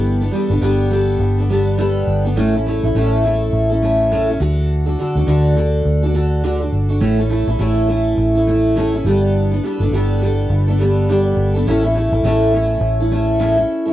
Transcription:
X:1
M:4/4
L:1/16
Q:"Swing 16ths" 1/4=103
K:Amix
V:1 name="Steel-string acoustic guitar"
[G,B,DA] [B,DA] [G,B,DA] [B,DA] [G,B,DA]2 [G,B,DA]3 [B,DA] [G,B,DA]2 [G,B,DA]3 [B,DA] | [A,,A,CEA] [CEA] [A,CEA] [CEA] [A,,A,CEA]2 [A,CEA]3 [CEA] [A,CEA]2 [A,,A,CEA] [CEA] [D,DFA]2- | [D,DFA] [DFA] [D,DFA] [DFA] [D,DFA]2 [D,DFA]3 [DFA] [D,DFA]2 [D,DFA] [DFA]2 [DFA] | [A,,A,CEA] [CEA] [A,CEA] [CEA] [A,,A,CEA]2 [A,CEA]3 [CEA] [A,CEA]2 [A,,A,CEA] [CEA] [G,B,DA]2- |
[G,B,DA] [B,DA] [G,B,DA] [B,DA] [G,B,DA]2 [G,B,DA]3 [B,DA] [G,B,DA]2 [G,B,DA]3 [B,DA] | [A,,A,CEA] [CEA] [A,CEA] [CEA] [A,,A,CEA]2 [A,CEA]3 [CEA] [A,CEA]2 [A,,A,CEA] [CEA]2 [CEA] |]
V:2 name="Fingered electric bass" clef=bass
G,,,2 z G,,, G,,,4 G,,,6 G,,,2 | A,,,3 A,,, A,,,4 A,,,6 D,,2- | D,,2 z D,, D,,4 D,,6 G,,,2 | A,,,3 A,,, A,,,4 A,,,6 G,,,2- |
G,,,2 z G,,, G,,,4 G,,,6 G,,,2 | A,,,3 A,,, A,,,4 A,,,6 z2 |]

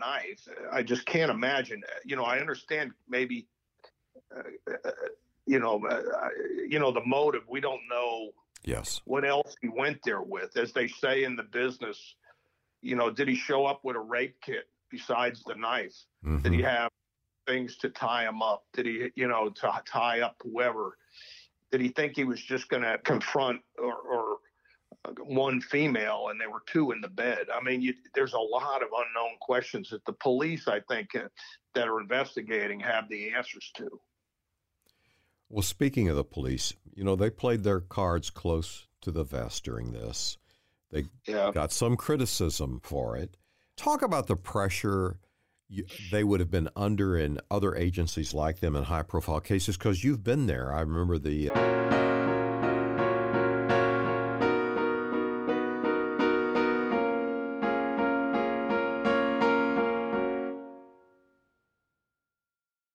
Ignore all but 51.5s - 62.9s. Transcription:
X:1
M:4/4
L:1/8
Q:1/4=84
K:Blyd
V:1 name="Grand piano"
[A,,CEFAc] [A,,CEFAd] [A,,CEFAc] [A,,CEFAd] [A,,CEFAc] [A,,CEFAc] [A,,CEFAc] [A,,CEFAc] | [B,DFA] [B,DFA] [B,DFA] [B,DFB] [B,DFA] [B,DFA] [B,DFA] [A,CEA]- | [A,CEA] [A,CEG] [A,CEA] [A,CEG] [A,CEA] [A,CEc] [A,CEAa] [A,CEAe] | [A,CFA] z6 z |]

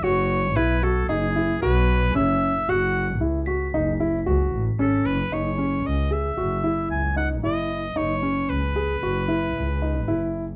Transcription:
X:1
M:5/4
L:1/8
Q:1/4=114
K:F#dor
V:1 name="Glockenspiel"
z2 g'4 z4 | z3 b'4 z3 | z8 z2 | z8 z2 |]
V:2 name="Oboe"
c2 B A G2 B2 e2 | f2 z6 A B | c2 d e3 g f d2 | c2 B6- B z |]
V:3 name="Grand piano"
F2 E F D E F2 C2 | F2 E F D E F2 C2 | D C2 G F E2 D E2 | D C2 G F E2 D E2 |]
V:4 name="Double bass" clef=bass
F,,,2 B,,,2 F,,,2 B,,,2 F,,,2 | F,,,2 C,,2 F,,,2 C,, A,,, G,,, F,,, | F,,,2 C,,2 F,,,2 C,,2 F,,,2 | F,,,2 C,,2 F,,,2 C,,2 F,,,2 |]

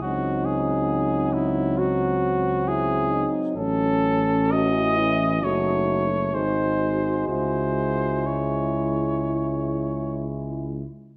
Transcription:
X:1
M:4/4
L:1/8
Q:1/4=65
K:C#m
V:1 name="Cornet"
F G2 E F2 G z | A2 d2 c2 ^B2 | ^B2 c4 z2 |]
V:2 name="Euphonium"
D4 F2 E D | C2 F E F z D2 | E6- E z |]
V:3 name="French horn section"
^B,8 | C4 D2 F2- | F2 E4- E z |]
V:4 name="Trombone" clef=bass
F,8- | F, z E,2 A,2 G,2- | G,6- G, z |]
V:5 name="Tuba" clef=bass
C,,6- C,, z | A,,,4 F,,,2 G,,,2 | C,,6- C,, z |]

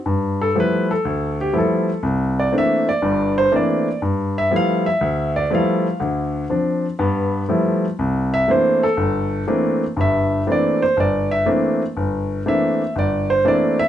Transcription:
X:1
M:4/4
L:1/8
Q:"Swing" 1/4=121
K:C
V:1 name="Grand piano"
z A B A2 G A2 | z d e d2 c d2 | z e f e2 d f2 | z8 |
z e c A3 z2 | e2 d c d e z2 | z2 e2 d c d e |]
V:2 name="Grand piano"
G,,2 [F,G,A,B,E] z D,,2 [F,G,A,B,E] z | C,,2 [E,A,_B,CD] z [G,,,G,,]2 [E,A,B,CD] z | G,,2 [F,G,A,B,E] z D,,2 [F,G,A,B,E] z | [D,,D,]2 [F,CD] z [G,,B,]2 [F,G,A,B,E] z |
C,,2 [E,A,_B,CD] z G,,,2 [E,A,B,CD] z | [G,,,G,,]2 [E,A,_B,CD] z G,,,2 [E,A,B,CD] z | G,,,2 [E,A,_B,CD] z G,,,2 [E,A,B,CD] z |]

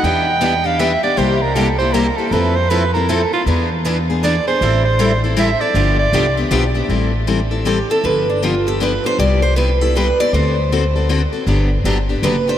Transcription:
X:1
M:3/4
L:1/16
Q:"Swing" 1/4=157
K:Ephr
V:1 name="Soprano saxophone"
g6 f2 e2 d2 | c2 _B2 A2 c2 B2 A2 | B2 c2 B2 _B2 A2 F2 | z8 d2 c2- |
c2 c4 z2 e2 d2- | d2 d4 z6 | [K:Am] z12 | z12 |
z12 | z12 | z12 |]
V:2 name="Steel-string acoustic guitar"
z12 | z12 | z12 | z12 |
z12 | z12 | [K:Am] z8 G2 A2 | B2 D2 F2 A2 B2 c2 |
d2 c2 B2 A2 B2 d2 | c8 z4 | z8 B2 c2 |]
V:3 name="Steel-string acoustic guitar"
[E,B,DG]2 z2 [E,B,DG] z [B,DG]2 [E,B,DG] z [B,DG]2 | [C,G,_B,EG]2 z2 [C,G,B,EG] z [B,EG]2 [C,G,B,EG] z [B,EG]2 | [F,CEA]2 z2 [F,CEA] z [CEA]2 [F,CEA] z [CEA]2 | [E,B,D^G]2 z2 [E,B,DG] z [B,DG]2 [E,B,DG] z [B,DG]2 |
[E,G,CEA]2 z2 [E,G,CEA] z [CEA]2 [E,G,CEA] z [CEA]2 | [D,F,B,DG]2 z2 [D,F,B,DG] z [B,DG]2 [D,F,B,DG] z [B,DG]2 | [K:Am] [E,G,CEA]2 z2 [E,G,CEA] z [CEA]2 [E,G,CEA] z [CEA]2 | [D,F,B,DG]2 z2 [D,F,B,DG] z [B,DG]2 [D,F,B,DG] z [B,DG]2 |
[C,G,B,EG]2 z2 [C,G,B,EG] z [B,EG]2 [C,G,B,EG] z [B,EG]2 | [D,A,C^FA]2 z2 [D,A,CFA] z [CFA]2 [D,A,CFA] z [CFA]2 | [D,^F,B,DG]2 z2 [D,F,B,DG] z [B,DG]2 [D,F,B,DG] z [B,DG]2 |]
V:4 name="Steel-string acoustic guitar"
[E,G,DEB]2 z2 [E,G,DEB] z3 [E,G,DEB] z3 | [C,G,_B,EG]2 z2 [C,G,B,EG] z3 [C,G,B,EG] z3 | [F,A,CEA]2 z2 [F,A,CEA] z3 [F,A,CEA] z3 | [E,B,D^GB]2 z2 [E,B,DGB] z3 [E,B,DGB] z3 |
[E,G,CEA]2 z2 [E,G,CEA] z3 [E,G,CEA] z3 | [D,F,B,DG]2 z2 [D,F,B,DG] z3 [D,F,B,DG] z3 | [K:Am] z12 | z12 |
z12 | z12 | [D,^F,B,DG]2 z2 [D,F,B,DG] z3 [D,F,B,DG] z3 |]
V:5 name="Upright bass" clef=bass
E,,12 | C,,12 | F,,12 | E,,12 |
A,,,12 | G,,,4 C,,4 B,,,4 | [K:Am] A,,,12 | G,,,12 |
C,,12 | D,,12 | G,,,4 G,,,4 ^F,,,4 |]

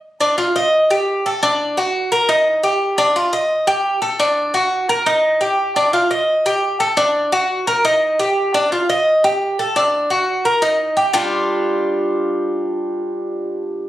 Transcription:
X:1
M:4/4
L:1/8
Q:1/4=173
K:Gm
V:1 name="Cuban tres"
z D F e2 G2 A | D2 ^F2 B E2 G- | G D F e2 G2 A | D2 ^F2 B E2 G- |
G D F e2 G2 A | D2 ^F2 B E2 G- | G D F e2 G2 A | D2 ^F2 B E2 G |
[G,DF]8- | [G,DF]8 |]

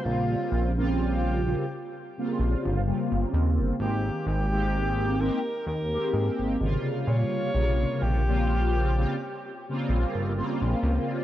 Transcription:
X:1
M:4/4
L:1/16
Q:"Swing 16ths" 1/4=64
K:Bbdor
V:1 name="Alto saxophone"
F2 z2 G4 z8 | G2 G4 B2 B4 z2 d2- | d2 G8 z6 |]
V:2 name="Analog polysynth"
[D,G,B,CF]3 [D,G,B,CF]3 [D,G,B,CF] z2 [D,G,B,CF]3 [D,G,B,CF]4 | [E,A,B,CG]3 [E,A,B,CG]3 [E,A,B,CG] z2 [E,A,B,CG]3 [C,D,G,B,F]4 | [C,D,G,B,F]3 [D,G,B,CF]3 [D,G,B,CF] z2 [D,G,B,CF]3 [D,G,B,CF]4 |]
V:3 name="Analog synth bass" clef=bass
B,,, z B,,,4 z4 B,,, G,,, z G,,, E,, G,,, | A,,, z A,,,4 z2 E,, z A,, A,,, A,,, z B,, z | B,,, z B,,,4 z4 B,,, G,,, z B,,, D,, z |]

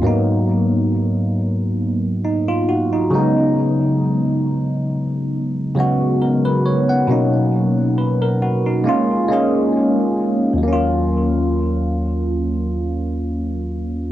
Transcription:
X:1
M:4/4
L:1/16
Q:"Swing 16ths" 1/4=68
K:Ebm
V:1 name="Tine electric piano"
z8 z2 E F G E2 z | z12 B c d g- | g z3 =B ^A ^F ^D2 z6 z | z16 |]
V:2 name="Tine electric piano"
[A,,G,B,CE]8 z6 [D,G,A,CE]2- | [D,G,A,CE]6 z4 [D,G,A,CG]6 | [=B,,^F,^A,D^D]8 [_A,_B,_D=F]2 [A,B,DA]6 | [E,,G,B,DF]16 |]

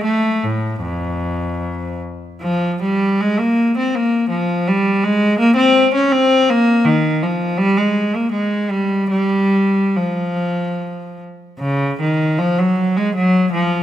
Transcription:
X:1
M:3/4
L:1/16
Q:1/4=78
K:Fphr
V:1 name="Cello" clef=bass
=A,2 =A,,2 F,,6 z2 | [K:Fm] F,2 G,2 A, B,2 C B,2 F,2 | G,2 A,2 B, C2 D C2 B,2 | E,2 F,2 G, A,2 B, A,2 G,2 |
G,4 F,6 z2 | [K:Gblyd] D,2 E,2 F, G,2 A, G,2 F,2 |]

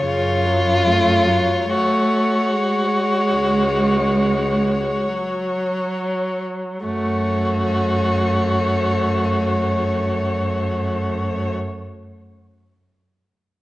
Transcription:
X:1
M:4/4
L:1/16
Q:1/4=35
K:F#m
V:1 name="Violin"
c16 | c16 |]
V:2 name="Violin"
^E4 F8- F2 z2 | F16 |]
V:3 name="Viola" clef=bass
C, F, A, F, A,2 G,6 F,4 | A,16 |]
V:4 name="Cello" clef=bass
F,,4 z4 C,,4 z4 | F,,16 |]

